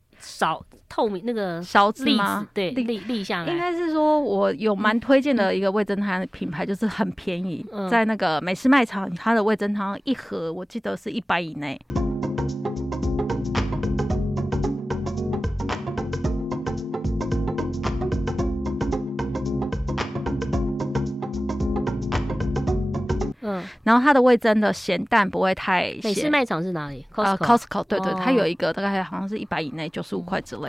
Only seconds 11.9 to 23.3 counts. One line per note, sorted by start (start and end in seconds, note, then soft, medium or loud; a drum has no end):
11.90 downlifter medium
11.95 12.34 C#3 medium
11.95 12.34 G#3 medium
11.95 12.34 C4 medium
11.95 12.34 F4 loud
11.95 12.05 F4 medium
11.95 12.04 C#5 medium
11.95 kick loud
11.95 shaker medium
12.22 12.31 D#4 medium
12.22 12.31 C5 medium
12.22 high conga medium
12.22 shaker medium
12.38 12.47 C#2 loud
12.38 12.73 C#3 medium
12.38 12.73 G#3 medium
12.38 12.73 C4 medium
12.38 12.45 C#4 medium
12.38 12.74 F4 medium
12.38 12.44 A#4 medium
12.38 cross-stick medium
12.38 high conga medium
12.38 shaker medium
12.49 shaker medium
12.65 12.71 C4 medium
12.65 12.71 G#4 medium
12.76 13.21 C#2 loud
12.76 13.01 C#3 medium
12.76 13.01 G#3 medium
12.76 13.01 C4 medium
12.76 13.01 F4 medium
12.76 shaker medium
12.92 12.98 D#4 medium
12.92 12.98 C5 medium
12.92 shaker medium
13.03 13.41 C#3 medium
13.03 13.41 G#3 medium
13.03 13.41 C4 medium
13.03 13.42 F4 loud
13.03 kick loud
13.03 shaker medium
13.19 13.25 C4 medium
13.19 13.24 G#4 medium
13.30 13.52 A#1 medium
13.30 13.38 C#4 medium
13.30 13.38 A#4 medium
13.30 cross-stick medium
13.30 shaker medium
13.45 13.80 C#3 medium
13.45 13.80 G#3 medium
13.45 13.81 C4 medium
13.45 13.81 F4 medium
13.45 shaker medium
13.56 13.79 G#1 medium
13.56 kick medium
13.56 clap loud
13.56 high conga medium
13.56 low conga medium
13.56 shaker medium
13.72 13.79 D#4 medium
13.72 13.78 C5 medium
13.72 high conga medium
13.83 14.06 C#2 loud
13.83 14.08 C#3 medium
13.83 14.08 G#3 medium
13.83 14.08 C4 medium
13.83 14.08 F4 medium
13.83 kick medium
13.83 cross-stick medium
13.83 low conga medium
13.83 shaker soft
13.98 14.05 C4 medium
13.98 14.05 G#4 medium
13.98 cross-stick medium
13.98 high conga medium
13.98 shaker medium
14.10 14.45 F#1 loud
14.10 14.48 C#3 loud
14.10 14.49 G#3 medium
14.10 14.49 A#3 medium
14.10 14.49 F#4 loud
14.10 14.19 F#4 medium
14.10 14.18 D#5 medium
14.10 kick loud
14.10 shaker medium
14.37 14.46 F4 medium
14.37 14.45 C#5 medium
14.37 high conga medium
14.37 shaker medium
14.52 14.62 F#1 medium
14.52 14.88 C#3 medium
14.52 14.88 G#3 medium
14.52 14.88 A#3 medium
14.52 14.59 C#4 medium
14.52 14.88 F#4 medium
14.52 14.58 A#4 medium
14.52 kick medium
14.52 cross-stick medium
14.52 high conga medium
14.52 shaker medium
14.63 14.72 C#4 medium
14.63 14.72 G#4 medium
14.63 shaker medium
14.90 15.35 F1 medium
14.90 15.15 C#3 medium
14.90 15.15 G#3 medium
14.90 15.15 A#3 medium
14.90 14.99 C#4 medium
14.90 15.16 F#4 medium
14.90 14.99 A#4 medium
14.90 cross-stick medium
14.90 shaker medium
15.06 15.13 F4 medium
15.06 15.12 C#5 medium
15.06 shaker medium
15.17 15.38 C#3 loud
15.17 15.38 G#3 medium
15.17 15.38 A#3 medium
15.17 15.38 F#4 loud
15.17 shaker medium
15.33 15.39 C4 medium
15.33 15.39 G#4 medium
15.44 15.66 F#1 loud
15.44 kick loud
15.44 cross-stick medium
15.44 shaker medium
15.59 15.95 C#3 medium
15.59 15.95 G#3 medium
15.59 15.95 A#3 medium
15.59 15.66 C#4 medium
15.59 15.95 F#4 medium
15.59 15.66 A#4 medium
15.59 shaker medium
15.71 clap loud
15.71 high conga medium
15.71 low conga medium
15.71 shaker medium
15.87 15.93 F4 medium
15.87 15.92 C#5 medium
15.87 high conga medium
15.97 16.20 F1 medium
15.97 16.22 D#3 medium
15.97 16.22 A3 medium
15.97 16.23 C4 medium
15.97 16.06 C4 medium
15.97 16.23 F4 medium
15.97 16.06 A4 medium
15.97 cross-stick medium
15.97 low conga medium
15.97 shaker soft
16.13 cross-stick loud
16.13 high conga medium
16.13 shaker medium
16.24 16.63 D#3 medium
16.24 16.63 A3 medium
16.24 16.63 C4 medium
16.24 16.63 F4 loud
16.24 16.33 A4 medium
16.24 16.33 D#5 medium
16.24 kick loud
16.24 shaker medium
16.51 16.60 D#4 medium
16.51 16.59 C5 medium
16.51 high conga medium
16.51 shaker medium
16.66 16.76 F1 loud
16.66 17.02 D#3 medium
16.66 17.02 A3 medium
16.66 17.02 C4 medium
16.66 16.73 C4 medium
16.66 17.02 F4 medium
16.66 16.73 A4 medium
16.66 cross-stick medium
16.66 high conga medium
16.66 shaker medium
16.77 shaker medium
16.94 17.00 C4 medium
16.94 17.00 A4 medium
17.04 17.49 A1 medium
17.04 17.29 D#3 medium
17.04 17.30 A3 medium
17.04 17.30 C4 medium
17.04 17.30 F4 medium
17.04 kick medium
17.04 shaker medium
17.21 17.27 D#4 medium
17.21 17.26 C5 medium
17.21 shaker medium
17.31 17.70 D#3 medium
17.31 17.70 A3 medium
17.31 17.70 C4 medium
17.31 17.70 F4 loud
17.31 kick medium
17.31 cross-stick medium
17.31 shaker medium
17.48 17.54 C4 medium
17.48 17.53 A4 medium
17.58 17.81 F1 medium
17.58 17.67 D#4 medium
17.58 17.67 C5 medium
17.58 cross-stick medium
17.58 shaker medium
17.73 18.09 D#3 medium
17.73 18.09 A3 medium
17.73 18.09 C4 medium
17.73 18.09 F4 medium
17.73 shaker medium
17.85 18.07 C2 medium
17.85 kick medium
17.85 clap loud
17.85 high conga medium
17.85 low conga medium
17.85 shaker medium
18.01 18.07 F#4 medium
18.01 18.07 D#5 medium
18.01 high conga medium
18.11 18.34 F1 medium
18.11 18.37 D#3 medium
18.11 18.37 A3 medium
18.11 18.37 C4 medium
18.11 18.37 F4 medium
18.11 kick medium
18.11 cross-stick medium
18.11 low conga medium
18.11 shaker soft
18.27 18.34 C4 medium
18.27 18.34 A4 medium
18.27 cross-stick loud
18.27 high conga medium
18.27 shaker medium
18.38 18.74 C#2 loud
18.38 18.77 C#3 medium
18.38 18.77 G#3 medium
18.38 18.77 C4 medium
18.38 18.77 F4 loud
18.38 18.48 F4 medium
18.38 18.47 C#5 medium
18.38 kick loud
18.38 shaker medium
18.65 18.74 D#4 medium
18.65 18.74 C5 medium
18.65 high conga medium
18.65 shaker medium
18.81 18.90 C#2 loud
18.81 19.16 C#3 medium
18.81 19.16 G#3 medium
18.81 19.16 C4 medium
18.81 18.88 C#4 medium
18.81 19.16 F4 medium
18.81 18.87 A#4 medium
18.81 kick medium
18.81 cross-stick medium
18.81 high conga medium
18.81 shaker medium
18.92 19.01 C4 medium
18.92 19.00 G#4 medium
18.92 shaker medium
19.19 19.63 C2 medium
19.19 19.44 C#3 medium
19.19 19.44 G#3 medium
19.19 19.44 C4 medium
19.19 19.28 C#4 medium
19.19 19.44 F4 medium
19.19 19.27 A#4 medium
19.19 cross-stick loud
19.19 shaker medium
19.35 19.41 D#4 medium
19.35 19.41 C5 medium
19.35 shaker medium
19.45 19.67 C#3 medium
19.45 19.67 G#3 medium
19.45 19.67 C4 medium
19.45 19.67 F4 loud
19.45 shaker medium
19.62 19.68 C4 medium
19.62 19.67 G#4 medium
19.72 19.95 C#2 medium
19.72 kick loud
19.72 cross-stick medium
19.72 shaker medium
19.88 20.23 C#3 medium
19.88 20.23 G#3 medium
19.88 20.23 C4 medium
19.88 19.95 D#4 medium
19.88 20.24 F4 medium
19.88 19.94 C5 medium
19.88 shaker medium
19.99 clap loud
19.99 high conga medium
19.99 low conga medium
19.99 shaker medium
20.15 20.22 F4 medium
20.15 20.21 C#5 medium
20.15 high conga medium
20.26 20.48 C2 loud
20.26 20.51 C#3 medium
20.26 20.51 G#3 medium
20.26 20.51 C4 medium
20.26 20.35 C#4 medium
20.26 20.51 F4 medium
20.26 20.34 A#4 medium
20.26 cross-stick medium
20.26 low conga medium
20.26 shaker medium
20.41 cross-stick loud
20.41 high conga medium
20.41 shaker medium
20.53 20.91 C#3 medium
20.53 20.91 G#3 medium
20.53 20.91 C4 medium
20.53 20.92 F4 loud
20.53 20.62 F4 medium
20.53 20.61 C#5 medium
20.53 kick loud
20.53 shaker medium
20.80 20.89 D#4 medium
20.80 20.88 C5 medium
20.80 high conga medium
20.80 shaker medium
20.95 21.05 C#2 medium
20.95 21.30 C#3 medium
20.95 21.31 G#3 medium
20.95 21.31 C4 medium
20.95 21.02 C#4 medium
20.95 21.31 F4 medium
20.95 21.01 A#4 medium
20.95 cross-stick medium
20.95 high conga medium
20.95 shaker medium
21.06 shaker medium
21.22 21.29 C4 medium
21.22 21.28 G#4 medium
21.33 21.78 C#2 loud
21.33 21.58 C#3 medium
21.33 21.58 G#3 medium
21.33 21.58 C4 medium
21.33 21.58 F4 medium
21.33 shaker medium
21.49 21.55 D#4 medium
21.49 21.55 C5 medium
21.49 shaker medium
21.60 21.99 C#3 medium
21.60 21.99 G#3 medium
21.60 21.99 C4 medium
21.60 21.99 F4 loud
21.60 kick medium
21.60 shaker medium
21.76 21.82 C4 medium
21.76 21.82 G#4 medium
21.87 22.09 A#1 medium
21.87 21.96 C#4 medium
21.87 21.95 A#4 medium
21.87 cross-stick medium
21.87 shaker medium
22.02 22.38 C#3 medium
22.02 22.38 G#3 medium
22.02 22.38 C4 medium
22.02 22.38 F4 medium
22.02 shaker medium
22.14 22.36 G#1 loud
22.14 kick medium
22.14 clap loud
22.14 high conga medium
22.14 low conga medium
22.14 shaker medium
22.30 22.36 D#4 medium
22.30 22.35 C5 medium
22.30 high conga medium
22.40 22.63 C#2 medium
22.40 22.65 C#3 medium
22.40 22.65 G#3 medium
22.40 22.65 C4 medium
22.40 22.66 F4 medium
22.40 kick medium
22.40 cross-stick medium
22.40 low conga medium
22.40 shaker medium
22.56 22.63 C4 medium
22.56 22.62 G#4 medium
22.56 cross-stick medium
22.56 high conga medium
22.56 shaker medium
22.67 23.02 F#1 loud
22.67 23.06 C#3 medium
22.67 23.06 G#3 medium
22.67 23.06 A#3 medium
22.67 23.06 F#4 loud
22.67 22.76 F#4 medium
22.67 22.75 D#5 medium
22.67 kick loud
22.67 shaker medium
22.94 23.03 F4 medium
22.94 23.02 C#5 medium
22.94 high conga medium
22.94 shaker medium
23.09 23.19 F#1 loud
23.09 23.32 C#3 medium
23.09 23.32 G#3 medium
23.09 23.32 A#3 medium
23.09 23.16 C#4 medium
23.09 23.32 F#4 medium
23.09 23.16 A#4 medium
23.09 kick medium
23.09 cross-stick medium
23.09 high conga medium
23.09 shaker medium
23.20 23.30 C#4 medium
23.20 23.29 G#4 medium
23.20 shaker medium